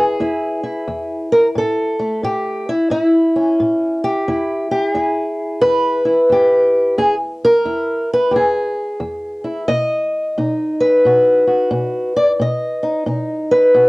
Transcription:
0.00 0.15 E2 medium
0.00 0.20 E4 soft
0.00 1.31 G#4 medium
0.20 0.83 E2 medium
0.20 0.63 E4 medium
0.64 1.99 E4 soft
0.88 1.51 E2 medium
1.32 1.47 A#4 loud
1.55 2.18 A2 medium
1.55 2.24 A4 medium
1.99 2.67 A3 soft
2.23 2.86 A2 medium
2.23 2.67 G4 medium
2.69 2.90 E4 medium
2.90 3.53 A2 medium
2.90 4.27 E4 medium
3.36 4.03 C#4 medium
3.60 4.22 A2 medium
4.04 4.71 G4 medium
4.28 4.90 E2 medium
4.28 4.95 E4 soft
4.71 4.91 G4 medium
4.91 5.57 E2 medium
4.91 6.04 E4 soft
4.91 6.06 G#4 medium
5.62 6.25 E2 medium
5.62 6.98 B4 loud
6.05 6.95 E4 soft
6.30 6.93 E2 medium
6.30 6.99 G4 medium
6.98 7.61 E2 medium
6.98 7.14 G#4 medium
7.45 8.11 A#4 loud
7.65 8.29 E2 medium
7.65 8.29 E4 soft
8.13 8.35 B4 medium
8.31 8.96 E2 medium
8.31 8.35 G4 medium
8.36 9.68 G#4 medium
9.00 9.64 E2 medium
9.44 9.66 E4 soft
9.68 10.32 B2 medium
9.68 11.05 D#5 loud
10.38 11.01 B2 medium
10.38 12.39 D#4 soft
10.80 12.84 B4 medium
11.05 11.68 B2 medium
11.05 11.46 F#4 medium
11.47 12.16 F#4 soft
11.71 12.35 B2 medium
12.16 12.31 D5 medium
12.39 13.03 B2 medium
12.39 13.75 D#5 medium
12.83 13.05 D#4 medium
13.06 13.71 B2 medium
13.06 13.88 D#4 soft
13.51 13.88 B4 medium
13.74 13.88 B2 medium
13.74 13.88 F#4 medium

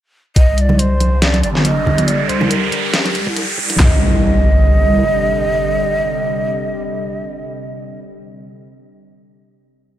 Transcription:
0.36 1.42 C2 loud
0.36 2.06 C3 medium
0.36 3.76 D3 medium
0.36 3.76 G3 medium
0.36 0.58 D#5 loud
0.36 kick loud
0.36 closed hi-hat medium
0.36 riser medium
0.58 0.81 D5 loud
0.58 0.62 D#5 medium
0.58 closed hi-hat soft
0.69 high conga medium
0.69 low conga medium
0.79 1.23 C5 loud
0.79 closed hi-hat medium
1.00 closed hi-hat medium
1.00 high conga medium
1.22 1.43 D5 loud
1.22 snare loud
1.22 closed hi-hat medium
1.34 closed hi-hat soft
1.34 high conga medium
1.43 1.85 G1 medium
1.43 1.49 D5 loud
1.43 closed hi-hat medium
1.55 snare soft
1.65 2.09 D#5 loud
1.65 closed hi-hat medium
1.65 high conga medium
1.86 2.28 G1 medium
1.86 kick medium
1.86 low conga medium
1.98 closed hi-hat medium
1.98 high conga medium
2.07 3.77 G4 medium
2.07 2.30 D5 loud
2.07 closed hi-hat medium
2.29 2.71 C2 loud
2.29 2.51 C5 medium
2.29 closed hi-hat medium
2.41 high conga medium
2.41 low conga loud
2.50 3.36 A#4 medium
2.50 closed hi-hat medium
2.72 closed hi-hat medium
2.94 snare loud
2.94 closed hi-hat medium
3.05 closed hi-hat soft
3.05 high conga loud
3.15 3.78 C2 loud
3.15 closed hi-hat medium
3.27 kick loud
3.36 closed hi-hat medium
3.36 high conga medium
3.58 kick medium
3.70 closed hi-hat medium
3.70 high conga medium
3.79 5.04 C2 loud
3.79 7.98 C3 medium
3.79 7.98 D3 medium
3.79 7.98 G3 medium
3.79 7.98 D#5 loud
3.79 kick loud
3.79 snare loud
3.79 clap medium
3.79 impact medium

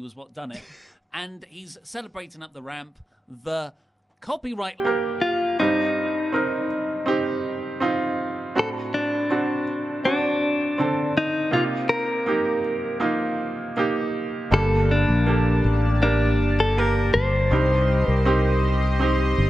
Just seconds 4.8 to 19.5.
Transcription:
4.80 4.85 A#3 medium
4.80 4.85 G4 soft
4.80 5.25 G4 medium
4.80 4.86 A#4 medium
4.80 5.61 C5 medium
4.85 5.55 A#3 medium
4.85 5.56 G4 soft
4.85 5.56 A#4 medium
5.21 5.59 F4 medium
5.59 6.67 G2 soft
5.59 6.30 C4 medium
5.59 8.15 D#4 medium
5.59 6.30 D#4 soft
5.59 6.31 G4 medium
6.32 7.04 C4 medium
6.32 7.04 D#4 soft
6.32 7.04 A#4 medium
7.06 7.77 C4 medium
7.06 7.78 D#4 medium
7.06 7.78 G4 medium
7.80 8.51 C4 medium
7.80 8.52 D#4 medium
7.80 8.52 F4 medium
8.55 9.63 A2 soft
8.55 9.26 C4 medium
8.55 9.26 D4 soft
8.55 9.27 F#4 medium
8.55 8.69 A4 medium
8.94 10.04 D4 medium
9.30 10.00 C4 medium
9.30 10.01 D4 medium
9.30 10.01 F#4 medium
10.05 10.75 C4 soft
10.05 11.17 D4 medium
10.05 10.75 D4 soft
10.05 10.76 F#4 medium
10.78 11.49 D3 soft
10.78 11.48 C4 medium
10.78 11.49 A4 medium
11.17 11.53 D#4 medium
11.51 12.60 C3 soft
11.51 12.22 A#3 medium
11.51 12.23 D#4 soft
11.51 12.23 F4 medium
11.51 11.63 F4 medium
11.89 12.97 A#4 medium
12.26 12.97 A#3 medium
12.26 12.98 D#4 medium
12.26 12.98 G4 medium
13.00 13.71 A#3 medium
13.00 13.72 D#4 medium
13.00 13.72 F4 medium
13.77 14.48 A#3 medium
13.77 14.48 D#4 medium
13.77 14.49 G4 medium
14.51 15.04 G1 medium
14.51 15.60 G2 soft
14.51 15.60 D3 soft
14.51 15.22 A#3 medium
14.51 17.49 A#3 medium
14.51 15.23 G4 soft
14.51 19.49 G4 medium
14.51 15.23 A4 medium
14.51 14.91 A4 medium
14.51 17.48 D5 medium
14.51 17.48 A5 medium
14.91 16.01 D4 medium
15.08 15.60 A#1 medium
15.26 15.98 A#3 medium
15.26 15.99 G4 soft
15.26 15.99 A4 medium
15.64 16.40 A1 medium
16.02 16.73 A#3 medium
16.02 16.60 D4 medium
16.02 16.74 G4 soft
16.02 16.74 A#4 medium
16.40 17.10 G1 medium
16.60 16.78 A4 medium
16.77 17.48 A#3 soft
16.77 17.48 G4 soft
16.77 17.13 A#4 medium
16.77 17.48 A#4 medium
17.14 17.49 G1 medium
17.14 18.11 C5 medium
17.51 18.03 C2 medium
17.51 18.59 G2 soft
17.51 18.21 C4 medium
17.51 18.22 D#4 soft
17.51 18.22 G4 medium
17.51 19.49 C5 medium
17.51 19.49 D#5 medium
17.51 19.49 C6 medium
18.08 19.33 C2 medium
18.08 18.59 A#4 medium
18.26 18.96 C4 medium
18.26 18.97 D#4 medium
18.26 18.97 G4 medium
18.99 19.37 C4 medium
18.99 19.37 D#4 medium
18.99 19.38 G4 medium
19.38 19.49 G1 medium

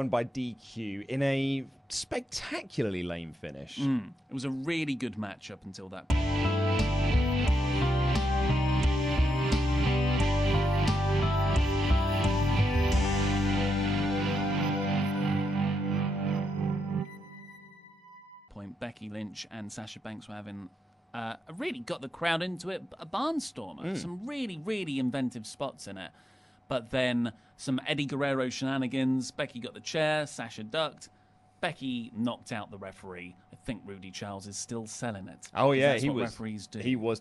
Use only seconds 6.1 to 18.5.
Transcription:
6.10 6.41 G1 loud
6.10 7.12 F3 medium
6.10 7.13 A3 medium
6.10 7.13 B3 medium
6.10 6.45 D4 medium
6.10 7.43 A4 medium
6.10 6.58 B4 medium
6.10 7.26 D5 medium
6.10 7.43 E5 medium
6.10 7.43 G5 medium
6.10 7.43 B5 medium
6.10 kick medium
6.10 ride medium
6.15 7.10 E4 medium
6.44 6.75 G2 loud
6.44 6.79 E4 medium
6.79 7.09 G1 loud
6.79 7.12 D4 medium
6.79 snare loud
6.79 ride medium
6.79 tambourine medium
7.12 7.43 G1 loud
7.12 7.48 A3 medium
7.12 7.46 B3 medium
7.12 7.47 B3 medium
7.12 7.46 E4 medium
7.12 kick medium
7.17 7.46 F3 soft
7.44 7.77 C2 loud
7.44 8.82 C3 medium
7.44 8.80 D#3 medium
7.44 7.81 D4 loud
7.44 12.89 G4 medium
7.44 12.88 D5 medium
7.44 10.17 G5 medium
7.44 10.17 C6 medium
7.44 kick loud
7.44 ride medium
7.49 8.83 G3 medium
7.49 8.85 D4 medium
7.53 8.87 G4 loud
7.81 8.11 C2 medium
7.81 8.15 F4 medium
8.15 8.45 C2 loud
8.15 8.50 G4 medium
8.15 snare loud
8.15 ride medium
8.15 tambourine medium
8.49 8.79 C2 loud
8.49 8.83 D#4 medium
8.81 9.13 C2 loud
8.81 9.85 D#3 medium
8.81 9.89 G3 medium
8.81 9.17 D4 medium
8.81 kick medium
8.81 ride medium
8.86 9.87 D4 medium
8.86 9.83 G4 medium
9.17 9.47 C3 loud
9.17 9.52 D#4 medium
9.17 kick loud
9.51 9.82 C2 loud
9.51 9.86 D4 medium
9.51 10.50 A5 medium
9.51 snare loud
9.51 ride medium
9.51 tambourine medium
9.84 10.16 C2 loud
9.84 10.20 B3 medium
9.84 10.20 D4 medium
9.84 10.19 G4 medium
9.89 10.22 G3 medium
10.17 10.50 G1 loud
10.17 11.55 G2 medium
10.17 12.92 D3 medium
10.17 10.54 D4 medium
10.17 12.90 G5 medium
10.17 12.90 B5 medium
10.17 11.35 B5 medium
10.17 ride medium
10.21 11.54 F3 medium
10.21 11.56 G3 medium
10.21 11.58 B3 medium
10.26 11.59 G4 medium
10.54 10.84 G1 medium
10.54 10.88 F4 medium
10.88 11.18 G1 loud
10.88 11.22 G4 medium
10.88 12.03 A5 medium
10.88 snare loud
10.88 ride medium
10.88 tambourine medium
11.22 11.52 G1 loud
11.22 11.56 E4 medium
11.54 11.86 G1 loud
11.54 12.60 F3 medium
11.54 12.60 G3 medium
11.54 11.90 D4 medium
11.54 12.71 B5 medium
11.54 kick medium
11.54 ride medium
11.58 12.58 B3 medium
11.58 12.56 G4 medium
11.90 12.20 G2 loud
11.90 12.24 E4 medium
11.90 kick loud
12.24 12.54 G1 loud
12.24 12.58 D4 medium
12.24 high tom medium
12.24 ride medium
12.41 mid tom medium
12.57 12.88 G1 loud
12.57 12.94 G3 medium
12.57 12.93 B3 medium
12.57 12.92 G4 medium
12.57 mid tom medium
12.62 12.93 F3 medium
12.75 floor tom loud
12.90 16.94 G1 loud
12.90 16.96 G2 medium
12.90 16.98 D3 medium
12.90 17.00 F3 medium
12.90 16.95 G3 medium
12.90 16.41 D4 medium
12.90 16.41 B4 medium
12.90 16.41 F5 medium
12.90 16.41 G5 medium
12.90 16.41 B5 medium
12.90 kick loud
12.90 crash medium
12.95 17.01 G3 medium
12.95 17.03 B3 medium
12.95 13.00 B3 medium
12.95 17.04 G4 medium
13.01 17.03 D4 medium
13.01 17.07 G4 medium

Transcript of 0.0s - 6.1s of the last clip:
won by DQ in a spectacularly lame finish. Mm. It was a really good match up until that